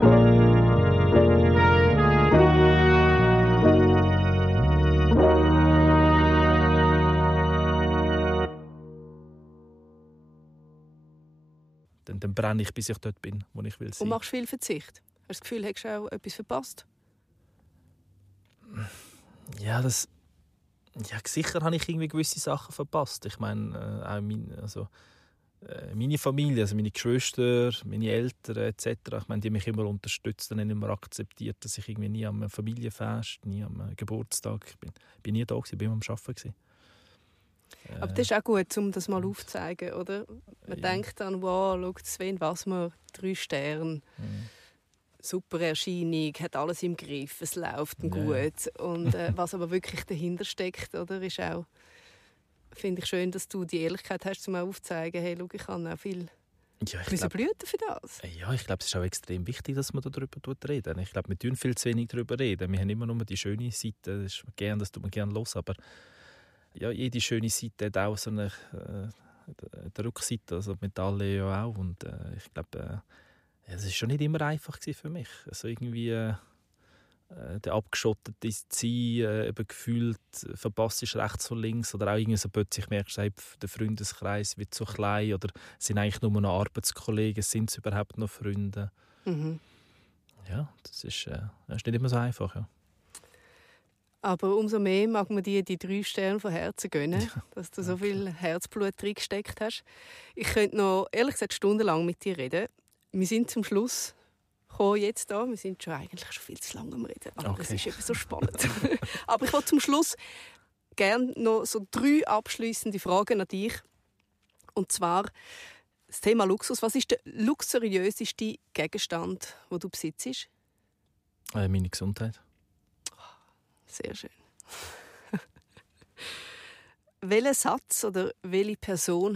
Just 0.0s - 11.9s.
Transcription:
0.02 fingered electric bass A#1, upright piano A#2 A#3 F4 G#4 C#5, tonewheel organ D3 G#3 A#3 F4
0.12 upright piano D5
0.76 fingered electric bass F#1
1.12 fingered electric bass F1, upright piano A#3 F4 G#4 D5
1.56 horn section A#4
1.92 fingered electric bass D2, horn section G#4
2.31 fingered electric bass D#2, upright piano D#3 A#3 D#4 F4 D#5, tonewheel organ F#3 A#3 D#4 F#4, horn section F#4
2.35 horn section A#3 D#4, upright piano F#4
3.18 fingered electric bass A#1
3.62 fingered electric bass F#1, upright piano A#3 D#4 F#4 D#5
4.63 fingered electric bass D2
5.11 upright piano A#3
5.15 fingered electric bass D#2, upright piano D#2 D#4, tonewheel organ D#3 F#4, horn section D#4
5.19 tonewheel organ F#3 A#3, upright piano F#4 D#5

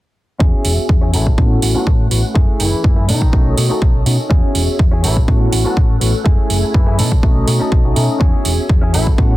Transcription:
0.39 fingered electric bass E2, tine electric piano B3 C#4 F#4 G#4, clean electric guitar C#4 E4 G#4, string machine C#4 G#4 E5, kick
0.65 fingered electric bass E1, open hi-hat
0.78 muted fingered electric bass stroke
0.89 fingered electric bass E2, kick
1.01 clean electric guitar C#4 E4 G#4
1.13 fingered electric bass A1, horn section E3 E4, string machine A3 F#5, clean electric guitar C#4 F#4 A4, open hi-hat
1.27 kick
1.38 fingered electric bass A2, tine electric piano B3 C#4 E4 F#4, kick
1.62 fingered electric bass A1, tine electric piano B3 C#4 E4 F#4, open hi-hat
1.75 horn section F#3 F#4, tine electric piano B3 C#4 E4 F#4, clean electric guitar C#4 F#4 A4
1.87 fingered electric bass A2, kick
2.10 fingered electric bass A1, tine electric piano B3 C#4 E4 F#4, open hi-hat
2.34 fingered electric bass F#2, tine electric piano A3 C#4 E4 G#4, clean electric guitar A3 E4 G#4, string machine E4 G#5, kick
2.60 fingered electric bass F#1, horn section E3 E4, open hi-hat
2.73 muted fingered electric bass stroke
2.84 fingered electric bass F#2, kick
2.96 clean electric guitar A3 E4 G#4
3.08 fingered electric bass B2, horn section D#3 D#4, clean electric guitar C#4 D#4 A4, string machine C#4 A4 D#5, open hi-hat
3.22 kick
3.33 fingered electric bass B1, tine electric piano A3 C#4 D#4 F#4, kick
3.57 fingered electric bass B2, tine electric piano A3 C#4 D#4 F#4, open hi-hat
3.69 tine electric piano A3 C#4 D#4 F#4, clean electric guitar C#4 D#4 A4, muted fingered electric bass stroke
3.82 fingered electric bass B1, kick
4.05 fingered electric bass B2, tine electric piano A3 C#4 D#4 F#4, open hi-hat
4.29 fingered electric bass E2, tine electric piano B3 C#4 F#4 G#4, clean electric guitar C#4 E4 G#4, string machine G#4 E5, kick
4.55 fingered electric bass E1, open hi-hat
4.68 muted fingered electric bass stroke
4.79 fingered electric bass E2, kick
4.91 clean electric guitar C#4 E4 G#4
5.03 fingered electric bass A1, horn section E3 E4, string machine A3 C#4 F#5, clean electric guitar C#4 F#4 A4, open hi-hat
5.17 kick
5.27 fingered electric bass A2, tine electric piano B3 C#4 E4 F#4, kick
5.52 fingered electric bass A1, tine electric piano B3 C#4 E4 F#4, open hi-hat
5.65 horn section F#3 F#4, tine electric piano B3 C#4 E4 F#4, clean electric guitar C#4 F#4 A4
5.77 fingered electric bass A2, kick
6.00 fingered electric bass A1, tine electric piano B3 C#4 E4 F#4, open hi-hat
6.24 fingered electric bass F#2, tine electric piano A3 C#4 E4 G#4, clean electric guitar A3 E4 G#4, string machine E4 G#5, kick
6.50 fingered electric bass F#1, open hi-hat
6.63 muted fingered electric bass stroke
6.74 fingered electric bass F#2, horn section E3 E4, kick
6.86 clean electric guitar A3 E4 G#4
6.98 fingered electric bass B2, clean electric guitar C#4 D#4 A4, string machine C#4 D#5, open hi-hat
7.12 kick
7.23 fingered electric bass B1, tine electric piano A3 C#4 D#4 F#4, kick
7.47 fingered electric bass B2, tine electric piano A3 C#4 D#4 F#4, open hi-hat
7.60 clean electric guitar C#4 D#4 A4, muted fingered electric bass stroke
7.72 fingered electric bass B1, kick
7.84 tine electric piano A3 C#4 D#4 F#4
7.96 fingered electric bass B2, tine electric piano A3 C#4 D#4 A4, open hi-hat
8.20 fingered electric bass E2, tine electric piano B3, clean electric guitar C#4 E4 G#4, string machine G#4 E5, kick
8.45 fingered electric bass E1, open hi-hat
8.58 muted fingered electric bass stroke
8.69 fingered electric bass E2, kick
8.81 clean electric guitar C#4 E4 G#4
8.93 fingered electric bass A1, horn section E3 E4, string machine A3 F#5, clean electric guitar C#4 F#4 A4, open hi-hat
9.07 kick
9.18 fingered electric bass A2, tine electric piano B3 C#4 E4 F#4, kick

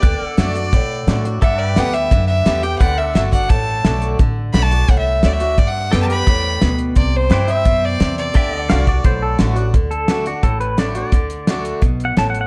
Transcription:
Already playing: fiddle D5
0.03 upright bass D2, steel-string acoustic guitar D3, pedal steel guitar B4 D5 G5, kick, closed hi-hat
0.21 pedal steel guitar F#5, muted upright bass stroke
0.28 pedal steel guitar A4
0.37 upright bass F#2, steel-string acoustic guitar D3 A3 D4 F#4, fiddle D5, snare, closed hi-hat
0.55 steel-string acoustic guitar D4 F#4, closed hi-hat
0.73 steel-string acoustic guitar A2, upright bass B2, kick, closed hi-hat
1.07 upright bass A2, steel-string acoustic guitar D3 A3 D4 F#4, snare, closed hi-hat
1.25 steel-string acoustic guitar D4 F#4, closed hi-hat
1.42 steel-string acoustic guitar G2, upright bass G2, pedal steel guitar A4 D5 F#5, fiddle E5, kick, closed hi-hat
1.59 fiddle D5
1.64 pedal steel guitar B4 G5
1.76 upright bass D2, steel-string acoustic guitar D3 G3 B3 G4, fiddle F#5, snare, closed hi-hat
1.94 steel-string acoustic guitar B3 G4, fiddle E5, closed hi-hat
2.11 upright bass F#2, steel-string acoustic guitar D3, kick, closed hi-hat
2.27 fiddle E5
2.46 upright bass E2, steel-string acoustic guitar D3 G3 B3 G4, snare, closed hi-hat
2.63 steel-string acoustic guitar B3 G4, fiddle G5, closed hi-hat
2.79 upright bass D2, steel-string acoustic guitar D3, pedal steel guitar B4 D5, fiddle F#5, kick, closed hi-hat
2.83 pedal steel guitar G5
2.98 fiddle E5
3.03 pedal steel guitar A4 F#5
3.14 upright bass G1, steel-string acoustic guitar D3 A3 D4 F#4, fiddle E5, snare, closed hi-hat
3.32 steel-string acoustic guitar D4 F#4, fiddle F#5, kick, closed hi-hat
3.50 upright bass A1, steel-string acoustic guitar A2, fiddle A5, kick, closed hi-hat
3.85 upright bass B1, steel-string acoustic guitar D3 A3 D4 F#4, snare, closed hi-hat
4.02 closed hi-hat
4.19 upright bass A1, steel-string acoustic guitar D3, kick, closed hi-hat
4.53 upright bass B1, steel-string acoustic guitar D3 A3 D4 F#4, fiddle B5, snare, closed hi-hat
4.62 fiddle A5
4.71 steel-string acoustic guitar D4 F#4, closed hi-hat
4.88 upright bass C2, steel-string acoustic guitar A2, fiddle F#5, kick, closed hi-hat
4.98 fiddle E5
5.23 upright bass D2, steel-string acoustic guitar D3 A3 D4 F#4, fiddle D5, snare, closed hi-hat
5.33 fiddle E5
5.40 steel-string acoustic guitar D4 F#4, closed hi-hat
5.58 upright bass G2, steel-string acoustic guitar G2, fiddle D5, kick, closed hi-hat
5.67 fiddle F#5
5.92 upright bass F#2, steel-string acoustic guitar D3 G3 B3 G4, pedal steel guitar A4 D5 G5, fiddle G5, snare, closed hi-hat
6.02 fiddle A5
6.10 steel-string acoustic guitar B3 G4, fiddle B5, closed hi-hat
6.17 pedal steel guitar B4
6.27 upright bass E2, steel-string acoustic guitar A2, kick, closed hi-hat
6.62 upright bass D2, steel-string acoustic guitar B2, snare, closed hi-hat
6.78 closed hi-hat
6.96 upright bass C2, steel-string acoustic guitar C3, fiddle D5, kick, closed hi-hat
7.16 fiddle C5
7.30 upright bass G2, steel-string acoustic guitar E3 G3 C4 E4, pedal steel guitar B4 D5, snare, closed hi-hat
7.34 pedal steel guitar G5
7.47 steel-string acoustic guitar C4 E4, fiddle E5, closed hi-hat
7.52 pedal steel guitar C5
7.58 pedal steel guitar E5
7.65 upright bass F#2, steel-string acoustic guitar B2, kick, closed hi-hat
7.85 fiddle D5
8.00 upright bass E2, steel-string acoustic guitar C3, snare, closed hi-hat
8.18 fiddle D5, closed hi-hat
8.34 upright bass D2, steel-string acoustic guitar D3, pedal steel guitar A4 E5 G5, kick, closed hi-hat
8.57 pedal steel guitar F#5
8.61 pedal steel guitar D5
8.69 upright bass C2, steel-string acoustic guitar D3 A3 D4 F#4, pedal steel guitar F5, snare, closed hi-hat
8.87 steel-string acoustic guitar D4 F#4, pedal steel guitar D5, kick, closed hi-hat
9.04 upright bass B1, steel-string acoustic guitar A2, pedal steel guitar C5, kick, closed hi-hat
9.22 pedal steel guitar A4
9.38 upright bass A1, steel-string acoustic guitar D3 A3 D4 F#4, pedal steel guitar F#4, snare, closed hi-hat
9.56 steel-string acoustic guitar D4 F#4, closed hi-hat
9.74 upright bass D2, steel-string acoustic guitar D3, kick, closed hi-hat
9.91 pedal steel guitar A4, closed hi-hat
10.08 steel-string acoustic guitar D3 A3 D4 F#4, snare, closed hi-hat
10.26 steel-string acoustic guitar D4 F#4, pedal steel guitar F#4, closed hi-hat
10.43 upright bass A1, steel-string acoustic guitar A2, pedal steel guitar A4, kick, closed hi-hat
10.60 pedal steel guitar B4, closed hi-hat
10.77 steel-string acoustic guitar D3 A3 D4 F#4, pedal steel guitar D5, snare, closed hi-hat
10.95 steel-string acoustic guitar D4 F#4, pedal steel guitar D5, closed hi-hat
11.12 upright bass D2, steel-string acoustic guitar D3, kick, closed hi-hat
11.30 closed hi-hat
11.47 steel-string acoustic guitar D3 A3 D4 F#4, snare, closed hi-hat
11.65 closed hi-hat
11.82 upright bass B1, steel-string acoustic guitar B2, kick, closed hi-hat
12.00 closed hi-hat
12.05 pedal steel guitar F#5
12.17 upright bass A1, steel-string acoustic guitar A2, pedal steel guitar A5, snare, closed hi-hat
12.30 pedal steel guitar F#5
12.35 closed hi-hat
12.41 pedal steel guitar F#5

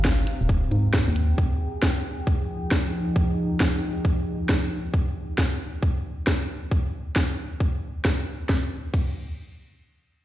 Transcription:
Already playing: fm bass G#1, ambient pad C4 D4 F5 A#5
0.05 kick, snare
0.25 ambient pad G#4, closed hi-hat
0.41 fm bass D#1, ambient pad G5
0.49 kick
0.71 fm bass G#2, closed hi-hat
0.94 kick, snare
1.08 fm bass D#2
1.16 closed hi-hat
1.38 ambient pad F3, kick
1.82 kick, snare
1.87 ambient pad D#4
2.27 kick
2.71 kick, snare
3.16 kick
3.60 kick, snare
4.05 kick
4.49 kick, snare
4.94 kick
5.38 kick, snare
5.83 kick
6.27 kick, snare
6.71 kick
7.16 kick, snare
7.60 kick
8.05 kick, snare
8.49 kick, snare
8.94 kick, crash

